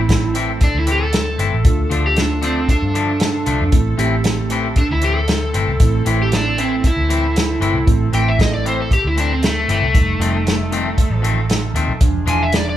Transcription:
Already playing: fingered electric bass A1, horn section E3 A3 C4 E4 A4, tine electric piano A3 C4 E4, electric slide guitar E4
0.09 kick, snare, closed hi-hat
0.34 clean electric guitar A2 E3 C4 E4, closed hi-hat
0.61 electric slide guitar D4, kick, closed hi-hat
0.75 fingered electric bass D2, electric slide guitar E4
0.86 clean electric guitar A2 E3 C4 E4, closed hi-hat
0.91 electric slide guitar G4
1.04 electric slide guitar A4
1.13 snare, closed hi-hat
1.38 fingered electric bass G1, clean electric guitar A2 E3 C4 E4, closed hi-hat
1.52 fingered electric bass A1
1.63 fingered electric bass D2, horn section F3 D4 F4, tine electric piano A3 D4 F4, kick, closed hi-hat
1.90 fingered electric bass D2, clean electric guitar D3 F3 A3 D4, tine electric piano A3 D4 F4, closed hi-hat
2.06 electric slide guitar G4
2.16 electric slide guitar D4, snare, closed hi-hat
2.42 clean electric guitar D3 F3 A3 D4, electric slide guitar C4, closed hi-hat
2.69 electric slide guitar D4, kick, closed hi-hat
2.82 fingered electric bass G2
2.94 clean electric guitar D3 F3 A3 D4, closed hi-hat
3.20 snare, closed hi-hat
3.46 fingered electric bass C2, clean electric guitar D3 F3 A3 D4, closed hi-hat
3.61 fingered electric bass F2
3.71 fingered electric bass A1, horn section E3 C4 E4, tine electric piano A3 C4 E4, kick, closed hi-hat
3.98 fingered electric bass A1, clean electric guitar A2 E3 C4 E4, tine electric piano A3 C4 G4, closed hi-hat
4.24 snare, closed hi-hat
4.50 clean electric guitar A2 E3 C4 E4, closed hi-hat
4.76 electric slide guitar D4, kick, closed hi-hat
4.91 fingered electric bass D2, electric slide guitar E4
5.01 clean electric guitar A2 E3 C4 E4, electric slide guitar G4, closed hi-hat
5.18 electric slide guitar A4
5.28 snare, closed hi-hat
5.54 fingered electric bass G1, clean electric guitar A2 E3 C4 E4, closed hi-hat
5.67 fingered electric bass C2
5.80 fingered electric bass A1, tine electric piano A3 C4 E4, kick, closed hi-hat
6.05 fingered electric bass A1, clean electric guitar A2 E3 C4 E4, tine electric piano A3 C4 E4, closed hi-hat
6.22 electric slide guitar G4
6.32 electric slide guitar D4, snare, closed hi-hat
6.57 clean electric guitar A2 E3 C4 E4, electric slide guitar C4, closed hi-hat
6.84 electric slide guitar E4, kick, closed hi-hat
6.96 fingered electric bass D2
7.09 clean electric guitar A2 E3 C4 E4, closed hi-hat
7.36 snare, closed hi-hat
7.60 fingered electric bass G1, clean electric guitar A2 E3 C4 E4, closed hi-hat
7.74 fingered electric bass C2
7.86 fingered electric bass A1, tine electric piano A3 C4 E4, kick, closed hi-hat
8.12 fingered electric bass A1, clean electric guitar A2 E3 C4 E4, tine electric piano A3 C4, electric slide guitar G5, closed hi-hat
8.28 electric slide guitar E5
8.39 electric slide guitar D#5, kick, snare, closed hi-hat
8.54 electric slide guitar D5
8.65 clean electric guitar A2 E3 C4 E4, electric slide guitar C5, closed hi-hat
8.82 electric slide guitar A4
8.91 electric slide guitar G4, kick, closed hi-hat
9.05 fingered electric bass D2, electric slide guitar E4
9.16 clean electric guitar A2 E3 C4 E4, electric slide guitar D4, closed hi-hat
9.33 electric slide guitar C4
9.43 electric slide guitar A3, snare, closed hi-hat
9.68 fingered electric bass G1, clean electric guitar A2 E3 C4 E4, electric slide guitar A3, closed hi-hat
9.82 fingered electric bass C2
9.94 fingered electric bass F1, tine electric piano G3 A3 D#4, horn section A3 D#4 F4 A4, kick, closed hi-hat
10.19 fingered electric bass F1, clean electric guitar F2 D#3 A3 C4, tine electric piano G3 A3 D#4, closed hi-hat
10.47 snare, closed hi-hat
10.71 clean electric guitar F2 D#3 A3 C4, closed hi-hat
10.98 kick, closed hi-hat
11.10 fingered electric bass A1
11.22 clean electric guitar F2 D#3 A3 C4, closed hi-hat
11.49 snare, closed hi-hat
11.74 fingered electric bass D#2, clean electric guitar F2 D#3 A3 C4, closed hi-hat
11.88 fingered electric bass B1
12.00 fingered electric bass E1, tine electric piano F3 G#3 D4, horn section G#3 D4 G#4, kick, closed hi-hat
12.25 fingered electric bass E1, clean electric guitar E3 G#3 D4 F4, tine electric piano F3 G#3 D4, electric slide guitar G#5, closed hi-hat
12.43 electric slide guitar E5
12.52 electric slide guitar D5, snare, closed hi-hat
12.69 electric slide guitar D5

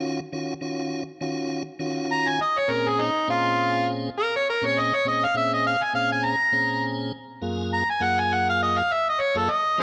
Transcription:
Already playing: tonewheel organ D#3 C#4 F4 F#4
0.33 tonewheel organ D#3 C#4 F4 F#4
0.61 tonewheel organ D#3 C#4 F4 F#4
1.21 tonewheel organ D#3 C#4 F4 F#4
1.79 tonewheel organ D#3 C#4 F4 F#4
2.12 harmonica A#5
2.28 harmonica G#5
2.41 harmonica D#5
2.58 harmonica C#5
2.68 tonewheel organ A#2 C4 C#4 G#4, harmonica A#4
2.88 harmonica G#4
3.01 harmonica D#4
3.27 tonewheel organ A#2 C4 C#4 G#4, harmonica F4
4.18 harmonica A#4
4.36 harmonica C#5
4.49 harmonica A#4
4.62 tonewheel organ A#2 C4 C#4 G#4, harmonica C#5
4.79 harmonica D#5
4.95 harmonica C#5
5.05 tonewheel organ A#2 C4 C#4 G#4, harmonica D#5
5.24 harmonica F5
5.34 tonewheel organ A#2 C4 C#4 G#4, harmonica E5
5.54 harmonica D#5
5.66 harmonica F5
5.82 harmonica G#5
5.93 tonewheel organ A#2 C4 C#4 G#4, harmonica F5
6.12 harmonica G#5
6.25 harmonica A#5
6.52 tonewheel organ A#2 C4 C#4 G#4
7.41 tonewheel organ F#2 A#3 F4 G#4
7.74 harmonica A#5
7.90 harmonica G#5
8.00 tonewheel organ F#2 A#3 F4 G#4, harmonica F#5
8.19 harmonica G#5
8.33 harmonica F#5
8.50 harmonica F5
8.63 harmonica D#5
8.78 harmonica F5
8.93 harmonica E5
9.09 harmonica D#5
9.21 harmonica C#5
9.34 tonewheel organ F#2 A#3 F4 G#4, harmonica A4
9.50 harmonica D#5
9.78 tonewheel organ F3 C4 D#4

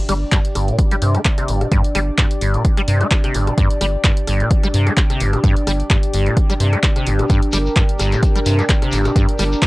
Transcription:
Already playing: analog synth pad D4 G4 D5
0.09 analog synth bass G1, acid bass G3, cross-stick, open hi-hat
0.32 acid bass G2, kick, cross-stick, clap, closed hi-hat
0.45 closed hi-hat
0.55 analog synth bass G1, acid bass G2, cross-stick, open hi-hat
0.68 acid bass A#2, closed hi-hat
0.79 kick, closed hi-hat
0.91 acid bass G3, cross-stick, closed hi-hat
1.02 analog synth bass G2, acid bass C3, open hi-hat
1.15 acid bass A#3, cross-stick, closed hi-hat
1.25 kick, clap, closed hi-hat
1.38 acid bass C3, cross-stick, closed hi-hat
1.48 analog synth bass G1, acid bass G2, open hi-hat
1.61 acid bass C3, cross-stick, closed hi-hat
1.72 acid bass G2, kick, closed hi-hat
1.84 closed hi-hat
1.95 analog synth bass G1, acid bass G3, cross-stick, open hi-hat
2.18 acid bass G2, kick, cross-stick, clap, closed hi-hat
2.31 closed hi-hat
2.41 analog synth bass G1, acid bass G2, open hi-hat
2.54 acid bass A#2, closed hi-hat
2.65 kick, closed hi-hat
2.77 acid bass G3, cross-stick, closed hi-hat
2.88 analog synth bass G2, acid bass C3, open hi-hat
3.01 acid bass A#3, cross-stick, closed hi-hat
3.11 kick, clap, closed hi-hat
3.24 acid bass C3, cross-stick, closed hi-hat
3.34 analog synth bass G1, acid bass G2, open hi-hat
3.47 acid bass C3, cross-stick, closed hi-hat
3.58 acid bass G2, kick, closed hi-hat
3.71 closed hi-hat
3.81 analog synth bass G1, acid bass G3, cross-stick, open hi-hat
4.04 acid bass G2, kick, cross-stick, clap, closed hi-hat
4.17 closed hi-hat
4.27 analog synth bass G1, acid bass G2, cross-stick, open hi-hat
4.40 acid bass A#2, closed hi-hat
4.51 kick, closed hi-hat
4.63 acid bass G3, cross-stick, closed hi-hat
4.74 analog synth bass G2, acid bass C3, open hi-hat
4.87 acid bass A#3, cross-stick, closed hi-hat
4.97 kick, clap, closed hi-hat
5.10 acid bass C3, cross-stick, closed hi-hat
5.20 analog synth bass G1, acid bass G2, open hi-hat
5.33 acid bass C3, cross-stick, closed hi-hat
5.44 acid bass G2, kick, closed hi-hat
5.57 closed hi-hat
5.67 analog synth bass G1, acid bass G3, cross-stick, open hi-hat
5.80 closed hi-hat
5.90 acid bass G2, kick, cross-stick, clap, closed hi-hat
6.03 closed hi-hat
6.13 analog synth bass G1, acid bass G2, open hi-hat
6.26 acid bass A#2, closed hi-hat
6.37 kick, closed hi-hat
6.50 acid bass G3, cross-stick, closed hi-hat
6.60 analog synth bass G2, acid bass C3, open hi-hat
6.73 acid bass A#3, cross-stick, closed hi-hat
6.83 kick, clap, closed hi-hat
6.96 acid bass C3, cross-stick, closed hi-hat
7.07 analog synth bass G1, acid bass G2, open hi-hat
7.19 acid bass C3, cross-stick, closed hi-hat
7.29 acid bass G2, analog synth pad A#4, kick, closed hi-hat, shekere
7.42 closed hi-hat
7.52 analog synth bass G1, acid bass G3, cross-stick, open hi-hat, shekere
7.66 shekere
7.76 acid bass G2, kick, cross-stick, clap, closed hi-hat, shekere
7.89 closed hi-hat
7.99 analog synth bass G1, acid bass G2, cross-stick, open hi-hat, shekere
8.12 acid bass A#2, closed hi-hat, shekere
8.23 kick, closed hi-hat, shekere
8.35 acid bass G3, cross-stick, closed hi-hat
8.46 analog synth bass G2, acid bass C3, open hi-hat, shekere
8.59 acid bass A#3, cross-stick, closed hi-hat, shekere
8.69 kick, clap, closed hi-hat, shekere
8.82 acid bass C3, cross-stick, closed hi-hat
8.92 analog synth bass G1, acid bass G2, open hi-hat, shekere
9.05 acid bass C3, cross-stick, closed hi-hat, shekere
9.16 acid bass G2, kick, closed hi-hat, shekere
9.29 closed hi-hat
9.39 analog synth bass G1, acid bass G3, cross-stick, open hi-hat, shekere
9.52 shekere
9.62 acid bass G2, kick, cross-stick, clap, closed hi-hat

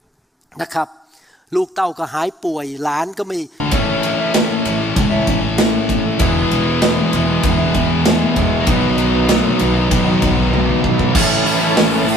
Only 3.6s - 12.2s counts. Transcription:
Already playing: distorted electric guitar A3 D4 F#4, clean electric guitar D4
3.60 clean electric guitar A3
3.71 upright bass A1, clean electric guitar A2 E3 A3 C#4 E4, distorted electric guitar A2 E3 A3 C#4, kick, ride
3.75 distorted electric guitar E4
4.03 ride
4.17 clean electric guitar A3 C#4 E4
4.32 clean electric guitar A2 E3 A3 C#4 E4, snare, ride
4.63 upright bass A1, clean electric guitar E3 A3 C#4 E4, ride
4.80 muted clean electric guitar stroke
4.96 upright bass C#2, kick, ride
5.09 clean electric guitar A3 C#4 E4
5.25 upright bass A1, clean electric guitar E3 A3 C#4 E4, kick, ride
5.42 muted clean electric guitar stroke
5.56 clean electric guitar A2 E3 A3 C#4 E4, snare, ride
5.89 upright bass A2, kick, ride
6.03 clean electric guitar A3 C#4 E4
6.18 upright bass E1, distorted electric guitar E2 B2 E3 G#3 B3 E4, clean electric guitar E2 B2 E3 G#3 B3 E4, kick, ride
6.50 upright bass E1, ride
6.65 clean electric guitar E3 G#3 B3 E4
6.81 clean electric guitar E2 B2 E3 G#3 B3 E4, snare, ride
7.11 upright bass E1, clean electric guitar E3 G#3 B3 E4, ride
7.27 muted clean electric guitar stroke
7.43 upright bass E1, kick, ride
7.58 clean electric guitar E3 G#3 B3 E4
7.72 upright bass E2, clean electric guitar E3 G#3 B3 E4, kick, ride
7.89 muted clean electric guitar stroke
8.04 clean electric guitar E2 B2 E3 G#3 B3 E4, snare, ride
8.36 upright bass E1, distorted electric guitar E2 B2 E3, kick, ride
8.50 clean electric guitar E3 G#3 B3 E4
8.66 upright bass B1, clean electric guitar B2 F#3 B3 D#4 F#4, distorted electric guitar B2 D#3 F#3 B3 D#4, kick, ride
8.98 ride
9.12 clean electric guitar B3 D#4 F#4
9.27 clean electric guitar B2 F#3 B3 D#4 F#4, snare, ride
9.58 upright bass B1, clean electric guitar F#3 B3 D#4 F#4, ride
9.74 muted clean electric guitar stroke
9.91 upright bass D#2, kick, ride
10.04 clean electric guitar B3 D#4 F#4
10.20 upright bass B1, clean electric guitar F#3 B3 D#4 F#4, kick, ride
10.36 muted clean electric guitar stroke
10.50 clean electric guitar B2 F#3 B3 D#4 F#4, high tom
10.81 upright bass B1, distorted electric guitar B2 F#3 B3, kick
10.97 clean electric guitar B3 D#4 F#4, kick
11.14 upright bass A1, distorted electric guitar A2 E3 A3 C#4 E4, tonewheel organ E4 A4 C#5 A5, kick, crash
11.45 distorted electric guitar E3 A3 C#4 E4, open hi-hat
11.61 distorted electric guitar A3 C#4 E4
11.76 distorted electric guitar A2 E3 A3 C#4 E4, snare, open hi-hat
11.90 distorted electric guitar A3 C#4 E4
12.08 muted distorted electric guitar stroke, open hi-hat

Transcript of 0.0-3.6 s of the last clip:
นะครับลูกเต้าก็หายป่วยหลานก็ไม่